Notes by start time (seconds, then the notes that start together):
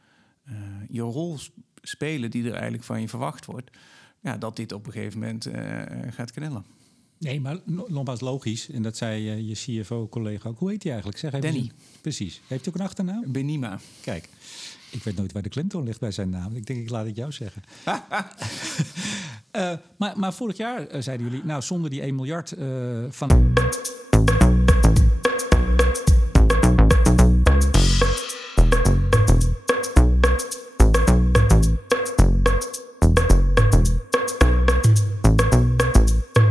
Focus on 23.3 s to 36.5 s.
23.30 B1, kick, shaker
23.57 cross-stick, shaker
23.73 shaker
23.85 shaker
24.13 A1, shaker
24.28 cross-stick, shaker
24.41 B1, shaker
24.68 kick, cross-stick, shaker
24.83 A1, shaker
24.96 kick, shaker
25.24 cross-stick, shaker
25.39 shaker
25.52 B1, kick, cross-stick, shaker
25.79 cross-stick, shaker
25.95 shaker
26.07 kick, shaker
26.35 A1, kick, shaker
26.50 cross-stick, shaker
26.63 B1, shaker
26.78 A1
26.91 kick, cross-stick, shaker
27.06 B1, shaker
27.19 B1, shaker
27.46 C#2, cross-stick, shaker
27.62 shaker
27.74 F#1, crash, shaker
28.01 cross-stick, shaker
28.17 shaker
28.30 shaker
28.58 E1, shaker
28.72 cross-stick, shaker
28.85 F#1, shaker
29.13 cross-stick, mid tom, shaker
29.28 E1, shaker
29.41 shaker
29.68 cross-stick, shaker
29.84 shaker
29.96 B1, shaker
30.24 cross-stick, shaker
30.39 shaker
30.52 shaker
30.80 A1, shaker
30.94 cross-stick, shaker
31.08 B1, shaker
31.35 cross-stick, mid tom, shaker
31.50 A1, shaker
31.63 shaker
31.91 cross-stick, shaker
32.06 shaker
32.19 F#1, shaker
32.46 cross-stick, shaker
32.62 shaker
32.74 shaker
33.02 E1, shaker
33.17 cross-stick, shaker
33.30 F#1, shaker
33.57 cross-stick, mid tom, shaker
33.72 E1, shaker
33.85 shaker
34.13 cross-stick, shaker
34.28 shaker
34.41 B1, cross-stick, shaker
34.68 cross-stick, shaker
34.84 mid tom, shaker
34.96 shaker
35.24 A1, shaker
35.39 cross-stick, shaker
35.52 B1, shaker
35.80 cross-stick, shaker
35.95 A1, shaker
36.08 shaker
36.35 cross-stick, mid tom, shaker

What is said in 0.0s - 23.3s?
je rol spelen die er eigenlijk van je verwacht wordt, ja, dat dit op een gegeven moment uh, gaat knellen. Nee, maar nogmaals logisch. En dat zei je CFO-collega ook. Hoe heet hij eigenlijk? Zeg even Danny. Precies. Heeft ook een achternaam? Benima. Kijk, ik weet nooit waar de klemtoon ligt bij zijn naam. Ik denk, ik laat het jou zeggen. Uh, maar, maar, vorig jaar uh, zeiden jullie, nou zonder die 1 miljard uh, van